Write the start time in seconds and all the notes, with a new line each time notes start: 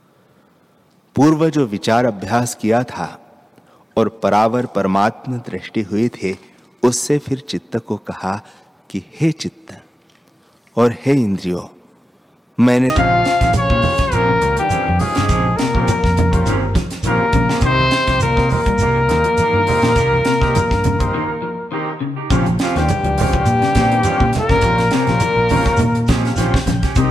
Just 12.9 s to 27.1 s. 12.95 A#1 C#3 F3 C4 C#4 F4 G4 C5 F5, kick, closed hi-hat, shekere
12.99 F3 F4
13.12 muted clean electric guitar stroke
13.24 muted clean electric guitar stroke, snare, closed hi-hat, shekere
13.41 A#1 D#3 C4 C#4 G4, kick, snare, closed hi-hat
13.53 muted clean electric guitar stroke, closed hi-hat, high conga, low conga, shekere
13.57 C#3 C#4 C#5
13.69 A#2 C#4 F4 G4 C5, muted clean electric guitar stroke, kick
13.82 open hi-hat, high conga, low conga, shekere
13.98 F3, muted fingered electric bass stroke, muted clean electric guitar stroke, kick, snare, closed hi-hat
14.12 A#1 A#2 F3 A#3 C4 C#4 G4 A#4, closed hi-hat, shekere
14.29 C#3, muted clean electric guitar stroke
14.41 C#2 C#4 F4 G4 A#4, muted clean electric guitar stroke, closed hi-hat, high conga, shekere
14.57 G2 D#3 G4, closed hi-hat
14.62 G3
14.70 F3 C4 C#4 G4, muted fingered electric bass stroke, closed hi-hat, high conga, shekere
14.86 F2, muted clean electric guitar stroke, high conga
14.99 G#2 G#3 C#4 F4 G4 G#4 D#5, muted clean electric guitar stroke, open hi-hat, low conga, shekere
15.15 G2 C#3 C4 C#4 G4, snare, closed hi-hat
15.29 A#1 F3 C4 C#4 G4, kick, snare, closed hi-hat, shekere
15.46 muted clean electric guitar stroke
15.56 A#2 C3 A#3 A#4, muted fingered electric bass stroke, muted clean electric guitar stroke, snare, closed hi-hat, shekere
15.74 A#1 C4 C#4 F4 G4 A#4, kick
15.88 F3, muted clean electric guitar stroke, closed hi-hat, high conga, shekere
16.04 F2, kick, snare
16.17 C#3, closed hi-hat, high conga, low conga, shekere
16.31 C#4 F4 G4 C5, muted clean electric guitar stroke, kick, closed hi-hat
16.46 G1 D#3 F3 C4 C#4 G4, closed hi-hat, shekere
16.62 muted clean electric guitar stroke
16.75 F3, muted clean electric guitar stroke, kick, snare, closed hi-hat, high conga, shekere
16.90 snare, closed hi-hat
17.03 A#1 D#3 F3 C4 C#4 F4 G4 C5, closed hi-hat, high conga, shekere
17.07 A#2 A#3 G4 A#4
17.23 muted clean electric guitar stroke
17.33 A#1 C#3, kick, closed hi-hat, low conga, shekere
17.37 muted clean electric guitar stroke
17.49 C4 C#4 G4, snare
17.61 C2 D#3 C4 D#4 G4 A#4, kick, closed hi-hat, shekere
17.65 C3 C4 D#4 G4 C5, muted clean electric guitar stroke
17.80 muted clean electric guitar stroke, high conga
17.91 muted clean electric guitar stroke, snare, closed hi-hat, shekere
18.07 C2 F3 D#4 G4, kick, snare, closed hi-hat
18.20 A#3 A#4, muted clean electric guitar stroke, closed hi-hat, high conga, shekere
18.25 A#2
18.36 C3 C4 D#4 G4 C5, muted clean electric guitar stroke, kick, snare
18.49 A#3 A#4, open hi-hat, high conga, low conga, shekere
18.54 A#2
18.66 G3, muted fingered electric bass stroke, muted clean electric guitar stroke, kick, closed hi-hat
18.78 C2 A#3, muted clean electric guitar stroke, closed hi-hat, shekere
18.82 G4, low conga
18.98 muted clean electric guitar stroke
19.08 D#2 C4 D#4 G4 A#4, snare, closed hi-hat, high conga, shekere
19.12 muted clean electric guitar stroke
19.24 F3, closed hi-hat
19.37 A#3, muted fingered electric bass stroke, closed hi-hat, high conga, shekere
19.41 D#4 G4
19.53 G2 D#3, muted clean electric guitar stroke
19.67 C4 D#4 G4 C5, muted clean electric guitar stroke, open hi-hat, low conga, shekere
19.82 A#2 D#3 D#4 G4, snare, closed hi-hat, high conga
19.96 C2 A#3 D#4 G4, kick, snare, closed hi-hat, shekere
20.12 muted clean electric guitar stroke, high conga
20.25 C3, muted fingered electric bass stroke, muted clean electric guitar stroke, snare, closed hi-hat, shekere
20.41 C2 C4 D#4 G4 A#4, kick, snare
20.55 F3, muted clean electric guitar stroke, closed hi-hat, high conga, low conga, shekere
20.71 G2, kick, snare
20.84 C#3, closed hi-hat, high conga, low conga, shekere
20.99 C4 D#4 G4 C5, muted clean electric guitar stroke, kick, closed hi-hat, high conga
21.13 D#3 A#3 D#4, muted clean electric guitar stroke
21.30 muted clean electric guitar stroke
21.42 F3, muted clean electric guitar stroke
21.71 D#3 A#3 C4 D#4 G4 A#4
21.89 muted clean electric guitar stroke
22.00 C#3, muted clean electric guitar stroke
22.16 D#4 G4
22.30 A#1 C#3 F3 C4 C#4 F4 G4 C5, kick, closed hi-hat, shekere
22.46 muted clean electric guitar stroke, closed hi-hat, high conga
22.59 F2 F3 C4 C#4 F4 G4, snare, closed hi-hat, shekere
22.63 F3
22.76 D#2 G2 D#3 G3 C#4 F4 G4 C5, muted clean electric guitar stroke, snare, closed hi-hat
22.88 closed hi-hat, high conga, low conga, shekere
23.03 C#2 F3, muted clean electric guitar stroke, closed hi-hat
23.17 F3 C4 C#4 F4 G4 C5, open hi-hat, high conga, low conga, shekere
23.22 G2 G3 G4
23.33 F3, muted clean electric guitar stroke, kick, closed hi-hat
23.45 A#2, muted clean electric guitar stroke, closed hi-hat, shekere
23.62 C#3, muted clean electric guitar stroke, snare, closed hi-hat
23.75 A#2 C4 C#4 G4, kick, snare, closed hi-hat, high conga, shekere
23.91 D#3, closed hi-hat
24.03 F3 C4 C#4 F4 G4 C5, closed hi-hat, high conga, shekere
24.20 A#2 C#3, muted clean electric guitar stroke, kick
24.33 A#3, muted clean electric guitar stroke, snare, closed hi-hat, low conga, shekere
24.39 A#2 A#4
24.49 G1 C#3 C4 C#4 G4, kick, snare, high conga
24.61 A#1 C#4 F4 G4, kick, closed hi-hat, shekere
24.66 C5
24.78 muted clean electric guitar stroke, snare, closed hi-hat
24.91 C3 C4 C#4 G4, muted clean electric guitar stroke, snare, closed hi-hat, shekere
24.96 A#2 A#4
25.00 A#3
25.07 A#1 C#4 F4 G4 C5, muted clean electric guitar stroke, snare, closed hi-hat
25.20 F3, closed hi-hat, high conga, shekere
25.35 A#1, muted clean electric guitar stroke
25.49 C#3 F3 C4 C#4 F4 G4 C#5, open hi-hat, high conga, low conga, shekere
25.65 muted clean electric guitar stroke, kick, snare, closed hi-hat
25.77 A#2 D#3, muted clean electric guitar stroke, closed hi-hat, low conga, shekere
25.95 muted clean electric guitar stroke, closed hi-hat
26.07 F3 C4 C#4 G4 D#5, kick, snare, closed hi-hat, high conga, shekere
26.25 F5, snare, closed hi-hat
26.36 A#1 D#3 F3 C4 C#4 F4 G4 C5 G5, snare, closed hi-hat, high conga, shekere
26.54 muted clean electric guitar stroke, kick, snare, high conga
26.66 A#1 C#3, muted clean electric guitar stroke, snare, closed hi-hat, low conga, shekere
26.83 C#4 G4, kick, snare, closed hi-hat
26.95 C2 C3 C4 D#4 G4 A#4, muted clean electric guitar stroke, kick, closed hi-hat, shekere